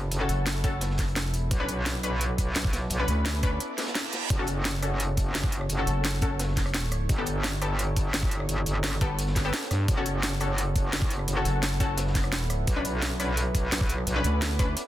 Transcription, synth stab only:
0.20 C#4 F#4 A4
0.64 C#4 F#4 A4
1.60 C#4 D4 B4
2.03 C#4 D4 B4
2.99 C#4 D4 B4
3.43 C#4 D4 B4
4.39 C#4 F#4 A4
4.83 C#4 F#4 A4
5.78 C#4 F#4 A4
6.22 C#4 F#4 A4
7.18 B3 G4 A4
7.62 B3 G4 A4
9.01 B3 G4 A4
9.45 B3 G4 A4
9.97 C#4 F#4 A4
10.41 C#4 F#4 A4
11.37 C#4 F#4 A4
11.80 C#4 F#4 A4
12.76 C#4 D4 B4
13.20 C#4 D4 B4
14.16 C#4 D4 B4
14.59 C#4 D4 B4

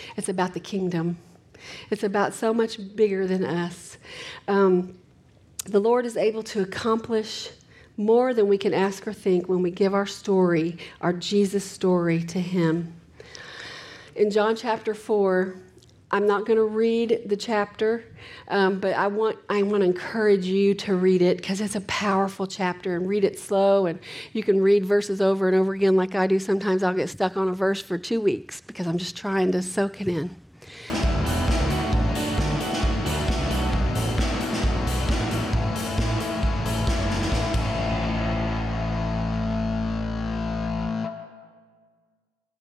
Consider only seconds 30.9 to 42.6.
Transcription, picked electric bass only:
31.14 D2
31.27 E1
31.60 C#2
31.71 D2
31.94 A1
32.38 D3
33.05 D2
33.38 C#2
33.50 B1
33.95 A1
34.75 A1
34.86 B1
35.20 A1
35.33 A1
35.53 A1
35.98 A2
36.65 A1
36.98 F#1
37.33 A1
37.54 A1

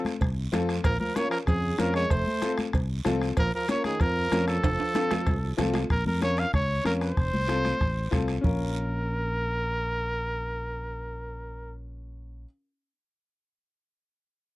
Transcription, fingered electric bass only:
0.21 C2
0.53 F2
0.84 A#1
1.48 F2
1.79 F2
2.11 F1
2.74 C2
3.06 C2
3.37 A#1
4.00 F2
4.32 F2
4.64 F1
5.27 C2
5.58 C2
5.90 A#1
6.06 F2
6.53 C#2
6.85 F2
7.17 F1
7.34 C2
7.81 A1
8.12 C2
8.44 A#1

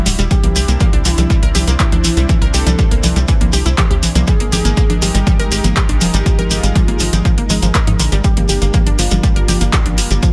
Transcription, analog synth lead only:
0.31 G4
1.05 E4
1.80 E4
2.54 A4
4.27 G#4
5.02 G4
5.76 G4
6.51 F4
8.24 G4
8.99 F4
9.73 F4

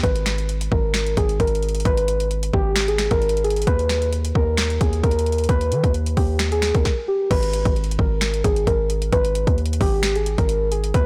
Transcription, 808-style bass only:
0.03 G#1
0.72 G#1
1.17 G#1
1.40 G#1
1.85 G#1
2.53 G#1
3.11 G#1
3.67 D#2
4.35 D#2
4.81 D#2
5.04 D#2
5.49 D#2
5.72 D#3
5.84 D#2
6.17 D#2
6.75 D#2
7.31 G#1
7.65 G#1
7.99 G#1
8.44 G#1
8.67 G#1
9.12 G#1
9.47 D#2
9.81 G#1
10.38 G#1
10.94 D#2

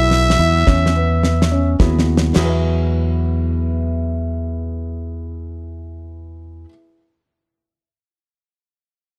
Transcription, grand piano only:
Already playing: E4
0.39 E4
0.67 C#4
0.95 B3
1.52 C#4
1.80 B3
2.36 E4
2.40 G#4 B4
2.48 E5

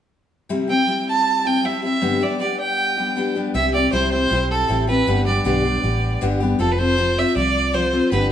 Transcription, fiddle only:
0.70 G5
1.09 A5
1.47 G5
1.65 E5
1.84 E5
2.22 D5
2.41 D5
2.60 G5
3.54 E5
3.74 D5
3.92 C5
4.11 C5
4.50 A4
4.88 B4
5.26 D5
5.46 D5
6.60 A4
6.71 B4
6.79 C5
7.18 E5
7.36 D5
7.74 C5
8.11 B4

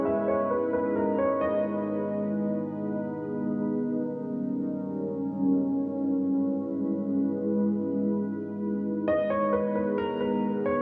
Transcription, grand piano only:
0.05 E5
0.28 C#5
0.51 B4
0.73 B4
0.96 A#4
1.18 C#5
1.41 D#5
9.08 D#5
9.30 C#5
9.53 B4
9.75 B4
9.98 A#4
10.20 B4
10.66 C#5

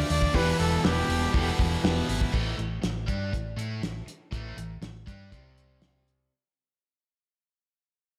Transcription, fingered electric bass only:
0.10 D#2
0.34 E1
0.59 E1
0.84 E1
1.09 E1
1.34 E1
1.59 E1
1.84 E1
2.09 G#1
2.34 A1
2.58 A1
2.83 A1
3.08 G2
3.33 A1
3.57 A2
3.82 A1
4.32 A1
4.57 A1
4.81 A1
5.07 G2
5.32 C2

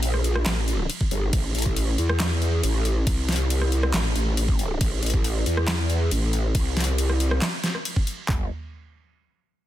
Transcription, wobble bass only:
Already playing: A#1
0.46 A1
1.11 G1
1.33 A1
1.55 A1
1.98 E2
2.63 A1
3.07 C2
3.94 A1
4.16 A1
4.81 A1
5.03 A1
5.46 E2
6.11 A1
6.55 C2
8.29 G1

